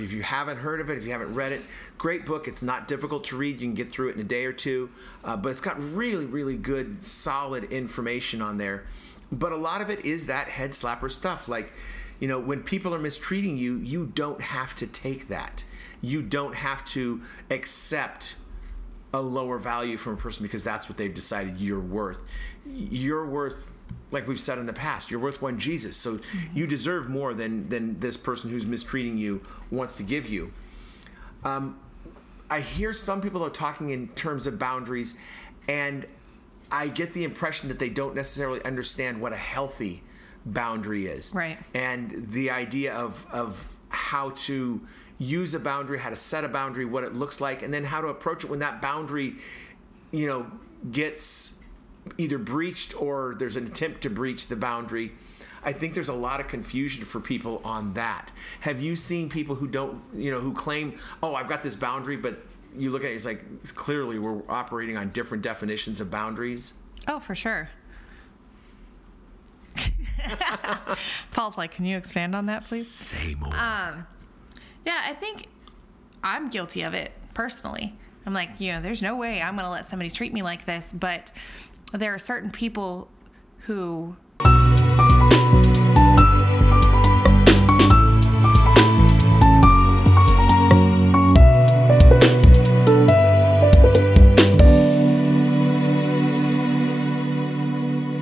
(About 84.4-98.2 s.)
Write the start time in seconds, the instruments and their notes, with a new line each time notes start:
Already playing: string section F#4
84.45 808-style bass B1, tine electric piano B2, string section D3 B3 B4, grand piano E6, closed hi-hat
84.77 808-style bass F#2, closed hi-hat
84.94 808-style bass B1
84.99 grand piano D6
85.10 808-style bass B1, closed hi-hat
85.21 grand piano B5
85.31 tine electric piano B2, grand piano B5, snare, clap
85.53 808-style bass B1, tine electric piano F#3
85.64 closed hi-hat
85.74 closed hi-hat
85.96 808-style bass B1, tine electric piano D4, grand piano A5, closed hi-hat
86.17 808-style bass G1, tine electric piano G2, string section G4, grand piano E6, closed hi-hat
86.61 808-style bass G1
86.72 grand piano D6
86.82 808-style bass G1, closed hi-hat
86.93 grand piano B5
87.04 tine electric piano G2, grand piano B5, closed hi-hat
87.15 808-style bass G2
87.25 808-style bass G1, tine electric piano G3, cross-stick
87.47 snare, clap
87.58 808-style bass B1, closed hi-hat
87.69 tine electric piano D4, grand piano C#6, closed hi-hat
87.74 808-style bass G1
87.79 snare, closed hi-hat
87.90 808-style bass A1, tine electric piano A2, string section C#3 A3 E4 A4, grand piano E6, closed hi-hat
88.23 closed hi-hat
88.33 808-style bass A2
88.44 808-style bass A1, grand piano D6
88.55 808-style bass A1, closed hi-hat
88.66 grand piano B5
88.76 tine electric piano A2, grand piano B5, snare, clap
88.98 808-style bass A1, tine electric piano E3
89.09 closed hi-hat
89.20 808-style bass A2, closed hi-hat
89.31 808-style bass A1
89.41 808-style bass A1, tine electric piano C#4, grand piano A5, closed hi-hat
89.62 808-style bass F#1, tine electric piano F#2, string section A#3 F#4 A#4, grand piano D6, closed hi-hat
90.06 808-style bass F#2
90.17 grand piano C#6
90.28 808-style bass F#1, closed hi-hat
90.38 grand piano A#5
90.49 tine electric piano F#2, grand piano A#5, closed hi-hat
90.71 808-style bass F#2, tine electric piano F#3, cross-stick
91.14 tine electric piano C#4, grand piano C#6
91.36 string section D3 B3 F#4 B4, grand piano E5, kick, closed hi-hat
91.68 closed hi-hat
91.90 grand piano D5
92.00 kick, closed hi-hat
92.11 grand piano B4
92.22 tine electric piano B2, grand piano B4, snare, clap
92.43 tine electric piano F#3, kick
92.54 closed hi-hat
92.65 closed hi-hat
92.87 tine electric piano D4, grand piano A4, closed hi-hat
93.08 tine electric piano G2, string section D3 G4, grand piano E5, closed hi-hat
93.62 grand piano D5
93.73 kick, closed hi-hat
93.84 grand piano B4
93.95 tine electric piano G2, grand piano B4, closed hi-hat
94.16 tine electric piano G3, kick
94.38 snare, clap
94.49 closed hi-hat
94.53 tine electric piano D3 F#3
94.59 string section D3 B3 F#4 B4, tine electric piano B3, grand piano D5, kick, crash
94.65 tine electric piano D4